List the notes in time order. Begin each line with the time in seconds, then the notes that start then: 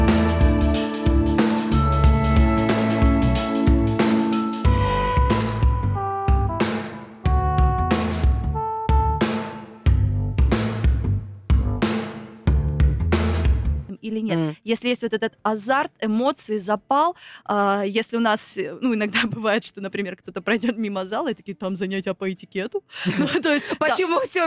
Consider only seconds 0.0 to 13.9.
Already playing: E2 A3 E4 A4 D5 A5
0.08 A3, snare, clap
0.29 closed hi-hat
0.41 D4, kick, closed hi-hat
0.61 D2, closed hi-hat
0.74 closed hi-hat
0.94 closed hi-hat
1.04 D2 E4, kick, closed hi-hat
1.26 closed hi-hat
1.39 A3, snare, clap
1.58 closed hi-hat
1.71 C#2 C#4 E4 A4 C#5 E5 E6, closed hi-hat
1.92 closed hi-hat
2.04 A3, kick, closed hi-hat
2.24 closed hi-hat
2.36 E4, kick, closed hi-hat
2.57 A1, closed hi-hat
2.69 snare, clap
2.89 snare, closed hi-hat
3.02 C#4, kick, closed hi-hat
3.22 B1, closed hi-hat
3.35 closed hi-hat
3.55 closed hi-hat
3.67 A1 E4, kick, closed hi-hat
3.87 closed hi-hat
4.00 A3, snare, clap
4.19 closed hi-hat
4.32 E6, closed hi-hat
4.53 closed hi-hat
4.65 G1 B4, kick, crash
5.17 A1, kick
5.30 snare, clap
5.63 kick
5.83 G1
5.96 G4
6.28 G1, kick
6.49 E4
6.61 snare, clap
7.25 D2 F#4, kick
7.58 kick
7.78 E2
7.91 snare, clap
8.11 snare
8.23 kick
8.43 D2
8.55 A4
8.88 D2 A4, kick
9.21 snare, clap
9.86 G1, kick
10.38 A1, kick
10.52 snare, clap
10.84 kick
11.04 G1
11.50 G1, kick
11.82 snare, clap
12.47 D2, kick
12.80 kick
13.00 E2
13.13 snare, clap
13.32 snare
13.45 kick
13.65 D2